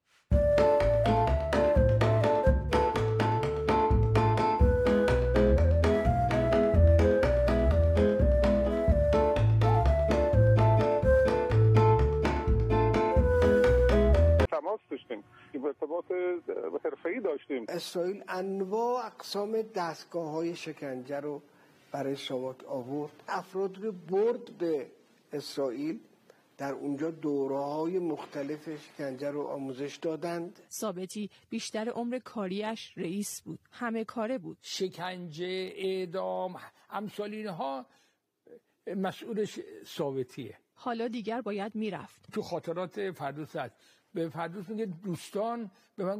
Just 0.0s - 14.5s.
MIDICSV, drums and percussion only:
0, 0, Header, 1, 2, 480
1, 0, Start_track
1, 0, Tempo, 475813
1, 331, Time_signature, 9, 3, 24, 8
1, 14582, End_track
2, 0, Start_track
2, 0, Title_t, "Davul"
2, 318, Note_on_c, 9, 43, 89
2, 419, Note_off_c, 9, 43, 0
2, 585, Note_on_c, 9, 37, 70
2, 686, Note_off_c, 9, 37, 0
2, 811, Note_on_c, 9, 37, 59
2, 912, Note_off_c, 9, 37, 0
2, 944, Note_on_c, 9, 37, 21
2, 1045, Note_off_c, 9, 37, 0
2, 1066, Note_on_c, 9, 37, 64
2, 1167, Note_off_c, 9, 37, 0
2, 1179, Note_on_c, 9, 37, 22
2, 1280, Note_off_c, 9, 37, 0
2, 1286, Note_on_c, 9, 37, 54
2, 1386, Note_off_c, 9, 37, 0
2, 1416, Note_on_c, 9, 37, 26
2, 1517, Note_off_c, 9, 37, 0
2, 1541, Note_on_c, 9, 37, 81
2, 1642, Note_off_c, 9, 37, 0
2, 1661, Note_on_c, 9, 37, 28
2, 1761, Note_off_c, 9, 37, 0
2, 1778, Note_on_c, 9, 43, 89
2, 1879, Note_off_c, 9, 43, 0
2, 1908, Note_on_c, 9, 37, 30
2, 2008, Note_off_c, 9, 37, 0
2, 2029, Note_on_c, 9, 37, 85
2, 2130, Note_off_c, 9, 37, 0
2, 2256, Note_on_c, 9, 37, 66
2, 2357, Note_off_c, 9, 37, 0
2, 2374, Note_on_c, 9, 37, 26
2, 2475, Note_off_c, 9, 37, 0
2, 2489, Note_on_c, 9, 43, 97
2, 2590, Note_off_c, 9, 43, 0
2, 2752, Note_on_c, 9, 37, 85
2, 2853, Note_off_c, 9, 37, 0
2, 2983, Note_on_c, 9, 37, 73
2, 3083, Note_off_c, 9, 37, 0
2, 3109, Note_on_c, 9, 37, 25
2, 3210, Note_off_c, 9, 37, 0
2, 3227, Note_on_c, 9, 37, 75
2, 3328, Note_off_c, 9, 37, 0
2, 3350, Note_on_c, 9, 37, 26
2, 3451, Note_off_c, 9, 37, 0
2, 3461, Note_on_c, 9, 37, 59
2, 3562, Note_off_c, 9, 37, 0
2, 3596, Note_on_c, 9, 37, 26
2, 3697, Note_off_c, 9, 37, 0
2, 3719, Note_on_c, 9, 37, 76
2, 3820, Note_off_c, 9, 37, 0
2, 3830, Note_on_c, 9, 37, 29
2, 3931, Note_off_c, 9, 37, 0
2, 3939, Note_on_c, 9, 43, 87
2, 4040, Note_off_c, 9, 43, 0
2, 4066, Note_on_c, 9, 37, 30
2, 4167, Note_off_c, 9, 37, 0
2, 4191, Note_on_c, 9, 37, 71
2, 4292, Note_off_c, 9, 37, 0
2, 4413, Note_on_c, 9, 37, 64
2, 4514, Note_off_c, 9, 37, 0
2, 4536, Note_on_c, 9, 37, 21
2, 4637, Note_off_c, 9, 37, 0
2, 4649, Note_on_c, 9, 43, 88
2, 4750, Note_off_c, 9, 43, 0
2, 4909, Note_on_c, 9, 37, 63
2, 5010, Note_off_c, 9, 37, 0
2, 5125, Note_on_c, 9, 37, 75
2, 5225, Note_off_c, 9, 37, 0
2, 5267, Note_on_c, 9, 37, 25
2, 5368, Note_off_c, 9, 37, 0
2, 5406, Note_on_c, 9, 37, 63
2, 5507, Note_off_c, 9, 37, 0
2, 5519, Note_on_c, 9, 37, 22
2, 5620, Note_off_c, 9, 37, 0
2, 5630, Note_on_c, 9, 37, 51
2, 5730, Note_off_c, 9, 37, 0
2, 5762, Note_on_c, 9, 37, 26
2, 5862, Note_off_c, 9, 37, 0
2, 5890, Note_on_c, 9, 37, 76
2, 5991, Note_off_c, 9, 37, 0
2, 6004, Note_on_c, 9, 37, 29
2, 6105, Note_off_c, 9, 37, 0
2, 6116, Note_on_c, 9, 43, 69
2, 6217, Note_off_c, 9, 43, 0
2, 6365, Note_on_c, 9, 37, 70
2, 6466, Note_off_c, 9, 37, 0
2, 6584, Note_on_c, 9, 37, 62
2, 6685, Note_off_c, 9, 37, 0
2, 6692, Note_on_c, 9, 37, 25
2, 6793, Note_off_c, 9, 37, 0
2, 6796, Note_on_c, 9, 43, 83
2, 6897, Note_off_c, 9, 43, 0
2, 6934, Note_on_c, 9, 37, 27
2, 7035, Note_off_c, 9, 37, 0
2, 7053, Note_on_c, 9, 37, 66
2, 7154, Note_off_c, 9, 37, 0
2, 7176, Note_on_c, 9, 37, 27
2, 7277, Note_off_c, 9, 37, 0
2, 7294, Note_on_c, 9, 37, 72
2, 7395, Note_off_c, 9, 37, 0
2, 7432, Note_on_c, 9, 37, 22
2, 7533, Note_off_c, 9, 37, 0
2, 7547, Note_on_c, 9, 37, 66
2, 7647, Note_off_c, 9, 37, 0
2, 7662, Note_on_c, 9, 37, 24
2, 7763, Note_off_c, 9, 37, 0
2, 7777, Note_on_c, 9, 37, 47
2, 7777, Note_on_c, 9, 43, 54
2, 7878, Note_off_c, 9, 37, 0
2, 7878, Note_off_c, 9, 43, 0
2, 7904, Note_on_c, 9, 37, 19
2, 8005, Note_off_c, 9, 37, 0
2, 8042, Note_on_c, 9, 37, 59
2, 8143, Note_off_c, 9, 37, 0
2, 8165, Note_on_c, 9, 37, 25
2, 8265, Note_off_c, 9, 37, 0
2, 8270, Note_on_c, 9, 43, 84
2, 8371, Note_off_c, 9, 43, 0
2, 8389, Note_on_c, 9, 37, 23
2, 8490, Note_off_c, 9, 37, 0
2, 8512, Note_on_c, 9, 37, 65
2, 8613, Note_off_c, 9, 37, 0
2, 8631, Note_on_c, 9, 37, 24
2, 8732, Note_off_c, 9, 37, 0
2, 8849, Note_on_c, 9, 37, 24
2, 8950, Note_off_c, 9, 37, 0
2, 8957, Note_on_c, 9, 43, 83
2, 9058, Note_off_c, 9, 43, 0
2, 9208, Note_on_c, 9, 37, 53
2, 9309, Note_off_c, 9, 37, 0
2, 9446, Note_on_c, 9, 37, 60
2, 9547, Note_off_c, 9, 37, 0
2, 9581, Note_on_c, 9, 37, 23
2, 9682, Note_off_c, 9, 37, 0
2, 9700, Note_on_c, 9, 37, 58
2, 9801, Note_off_c, 9, 37, 0
2, 9831, Note_on_c, 9, 37, 19
2, 9932, Note_off_c, 9, 37, 0
2, 9943, Note_on_c, 9, 37, 47
2, 10043, Note_off_c, 9, 37, 0
2, 10082, Note_on_c, 9, 37, 21
2, 10183, Note_off_c, 9, 37, 0
2, 10201, Note_on_c, 9, 37, 66
2, 10302, Note_off_c, 9, 37, 0
2, 10322, Note_on_c, 9, 37, 23
2, 10422, Note_off_c, 9, 37, 0
2, 10427, Note_on_c, 9, 43, 66
2, 10528, Note_off_c, 9, 43, 0
2, 10561, Note_on_c, 9, 37, 22
2, 10662, Note_off_c, 9, 37, 0
2, 10680, Note_on_c, 9, 37, 55
2, 10781, Note_off_c, 9, 37, 0
2, 10905, Note_on_c, 9, 37, 52
2, 11006, Note_off_c, 9, 37, 0
2, 11016, Note_on_c, 9, 37, 23
2, 11117, Note_off_c, 9, 37, 0
2, 11129, Note_on_c, 9, 43, 62
2, 11230, Note_off_c, 9, 43, 0
2, 11381, Note_on_c, 9, 37, 62
2, 11481, Note_off_c, 9, 37, 0
2, 11616, Note_on_c, 9, 37, 51
2, 11716, Note_off_c, 9, 37, 0
2, 11749, Note_on_c, 9, 37, 19
2, 11849, Note_off_c, 9, 37, 0
2, 11869, Note_on_c, 9, 37, 62
2, 11970, Note_off_c, 9, 37, 0
2, 11991, Note_on_c, 9, 37, 20
2, 12092, Note_off_c, 9, 37, 0
2, 12098, Note_on_c, 9, 37, 45
2, 12199, Note_off_c, 9, 37, 0
2, 12233, Note_on_c, 9, 37, 23
2, 12334, Note_off_c, 9, 37, 0
2, 12360, Note_on_c, 9, 37, 75
2, 12461, Note_off_c, 9, 37, 0
2, 12473, Note_on_c, 9, 37, 25
2, 12574, Note_off_c, 9, 37, 0
2, 12583, Note_on_c, 9, 43, 66
2, 12683, Note_off_c, 9, 43, 0
2, 12710, Note_on_c, 9, 37, 25
2, 12810, Note_off_c, 9, 37, 0
2, 13057, Note_on_c, 9, 37, 58
2, 13158, Note_off_c, 9, 37, 0
2, 13171, Note_on_c, 9, 37, 21
2, 13272, Note_off_c, 9, 37, 0
2, 13279, Note_on_c, 9, 43, 83
2, 13380, Note_off_c, 9, 43, 0
2, 13538, Note_on_c, 9, 37, 61
2, 13639, Note_off_c, 9, 37, 0
2, 13760, Note_on_c, 9, 37, 78
2, 13861, Note_off_c, 9, 37, 0
2, 13900, Note_on_c, 9, 37, 21
2, 14001, Note_off_c, 9, 37, 0
2, 14014, Note_on_c, 9, 37, 66
2, 14115, Note_off_c, 9, 37, 0
2, 14150, Note_on_c, 9, 37, 24
2, 14251, Note_off_c, 9, 37, 0
2, 14270, Note_on_c, 9, 37, 61
2, 14371, Note_off_c, 9, 37, 0
2, 14404, Note_on_c, 9, 37, 19
2, 14505, Note_off_c, 9, 37, 0
2, 14524, Note_on_c, 9, 37, 81
2, 14582, Note_off_c, 9, 37, 0
2, 14582, End_track
0, 0, End_of_file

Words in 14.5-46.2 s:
تماس داشتیم. ارتباط حرفه‌ای داشتیم. اسرائیل انواع اقسام دستگاه های شکنجه رو برای ساواک آورد. افراد رو برد به اسرائیل. در اونجا دوره های مختلف شکنجه رو آموزش دادند. ثابتی بیشتر عمر کاریش رئیس بود. همه کاره بود. شکنجه اعدام امثال اینها مسئولش ثابتیه. حالا دیگر باید می‌رفت. تو خاطرات فردوس هست به فردوس میگه دوستان به من